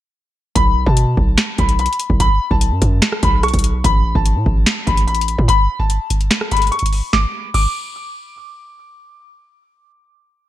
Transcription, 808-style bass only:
0.56 B1
0.86 B2
1.17 B1
1.59 B1
2.10 B1
2.51 B1
2.71 F#2
2.82 F#2
3.23 B1
3.54 B1
3.84 A1
4.15 A1
4.36 A2
4.46 A1
4.87 A1
5.38 A2

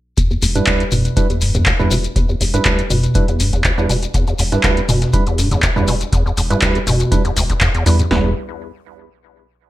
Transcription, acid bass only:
0.17 E2
0.31 E2
0.43 E2
0.56 G2
0.67 D2
0.80 G2
0.92 B2
1.17 E2
1.30 E2
1.42 G2
1.55 E2
1.66 D2
1.80 E2
1.91 B2
2.16 E2
2.29 E2
2.41 E2
2.54 G2
2.66 D2
2.79 G2
2.90 B2
3.15 E2
3.28 E2
3.40 G2
3.53 E2
3.65 D2
3.78 E2
3.90 B2
4.15 E2
4.28 E2
4.39 E2
4.52 G2
4.64 D2
4.77 G2
4.89 B2
5.14 E2
5.27 E2
5.39 G2
5.52 E2
5.63 D2
5.77 E2
5.88 B2
6.13 E2
6.26 E2
6.37 E2
6.51 G2
6.62 D2
6.75 G2
6.87 B2
7.12 E2
7.25 E2
7.37 D2
7.50 E2
7.61 E2
7.75 E2
7.86 E2
8.11 E2

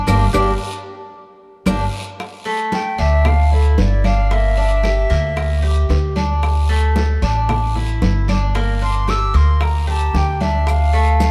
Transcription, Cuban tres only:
0.07 A#3 D4 G4
0.33 A#3 D4 G4
1.66 A#3 D4 G4
2.45 A3
2.98 D4
3.51 E4
4.04 D4
4.31 A#3
4.57 D4
4.83 G4
5.10 A#3
5.63 G4
6.16 D4
6.69 A3
7.22 D4
7.75 E4
8.29 D4
8.55 A#3
8.81 D4
9.08 G4
9.34 A#3
9.87 G4
10.41 D4
10.93 A3

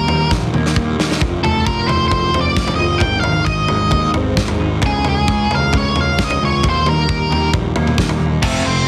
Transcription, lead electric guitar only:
Already playing: A#4
1.44 A4
1.66 A#4
1.87 C5
2.08 C5
2.41 D5
2.75 D#5
2.98 G5
3.20 F5
3.45 D#5
4.86 G#4
5.09 G#4
5.55 F5
5.77 C#5
6.01 F5
6.24 D#5
6.45 C#5
6.69 C5
6.89 A#4
8.44 A3 A4
8.65 C4 C5

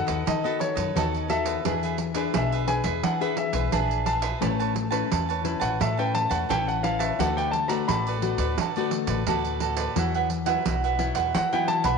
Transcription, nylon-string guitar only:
Already playing: D#3 B3 F#4 A4
0.27 D#3
0.45 B3 F#4 A4
0.96 D#3 B3 F#4 A4
1.29 B3 F#4 A4
1.65 E3 D4 G#4 B4
2.15 D4 G#4 B4
2.35 B2
2.67 D4 G#4 B4
3.03 E3
3.21 D4 G#4 B4
3.72 D4 G#4 B4
4.41 A3 C#4 E4 B4
4.91 C#4 E4 B4
5.11 E3
5.44 C#4 E4 B4
5.80 A3
5.99 C#4 E4 B4
6.49 E3 C#4 E4 B4
6.83 C#4 E4 B4
7.19 D3 A3 B3 F#4
7.69 A3 B3 F#4
7.88 A2
8.22 A3 B3 F#4
8.58 D3
8.77 A3 B3 F#4
9.27 A2 A3 B3 F#4
9.96 E3 F#3 B3 E4
10.46 F#3 B3 E4
10.66 B2
10.98 F#3 B3 E4
11.35 E3
11.53 F#3 B3 E4

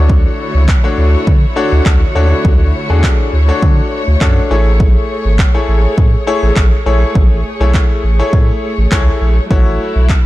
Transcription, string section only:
Already playing: D3 A3 E4 F#4 C#5
4.51 G#4
9.51 F#3 E4

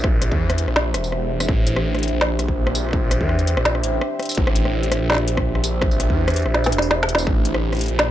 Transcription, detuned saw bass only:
Already playing: A#1
0.32 E2
0.68 A#1
0.95 E1
1.48 A1
2.13 A#1
3.21 E2
3.57 A#1
3.83 A1
4.38 A1
5.02 A#1
6.10 E2
6.46 A#1
6.73 E1
7.27 A1
7.91 A#1

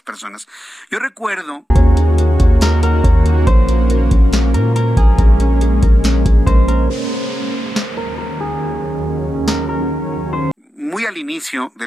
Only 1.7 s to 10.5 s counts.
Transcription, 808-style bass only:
1.76 D#2
2.40 D#2
3.04 D#2
3.47 A#1
4.11 A#1
4.54 A#2
4.97 A#1
5.18 A#1
5.83 A#1
6.26 A#1
6.47 A#1

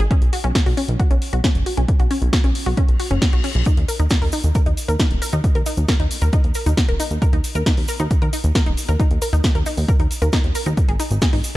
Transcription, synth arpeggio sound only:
0.11 C#4
0.33 F#4
0.44 C#4
0.66 F#4
0.77 C#4
0.99 F#4
1.11 C#4
1.33 F#4
1.44 C#4
1.66 F#4
1.77 C#4
2.00 F#4
2.11 C#4
2.33 F#4
2.44 C#4
2.66 F#4
2.77 C#4
3.00 F#4
3.11 C#4
3.33 F#4
3.44 C#4
3.66 D#4
3.88 A#4
4.00 D#4
4.22 A#4
4.33 D#4
4.55 A#4
4.66 D#4
4.88 A#4
5.00 D#4
5.22 A#4
5.33 D#4
5.55 A#4
5.66 D#4
5.88 A#4
6.00 D#4
6.22 A#4
6.33 D#4
6.55 A#4
6.66 D#4
6.88 A#4
7.00 D#4
7.22 A#4
7.33 D#4
7.55 A#4
7.66 D#4
7.88 A#4
8.00 D#4
8.22 A#4
8.33 D#4
8.55 A#4
8.66 D#4
8.89 A#4
9.00 D#4
9.22 A#4
9.33 D#4
9.55 A#4
9.66 D#4
9.89 A#4
10.00 D#4
10.22 A#4
10.33 D#4
10.55 A#4
10.66 D#4
10.88 G#4
11.00 D#4
11.22 G#4
11.33 D#4

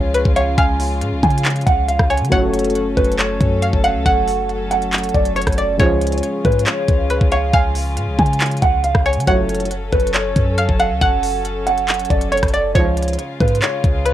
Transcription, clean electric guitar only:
Already playing: C#5
0.36 F5
0.58 G#5
1.23 G#5
1.67 F#5
1.88 F5
2.10 G#5
2.32 C#5
2.97 B4
3.19 C#5
3.84 F5
4.06 F#5
4.71 F#5
5.14 D5
5.36 C#5
5.58 D5
5.79 C#5
6.45 B4
6.67 C#5
7.32 F5
7.54 G#5
8.19 G#5
8.62 F#5
8.84 F5
9.06 G#5
9.28 C#5
9.93 B4
10.14 C#5
10.80 F5
11.01 F#5
11.67 F#5
12.10 D5
12.32 C#5
12.54 D5
12.75 C#5
13.41 B4
13.62 C#5

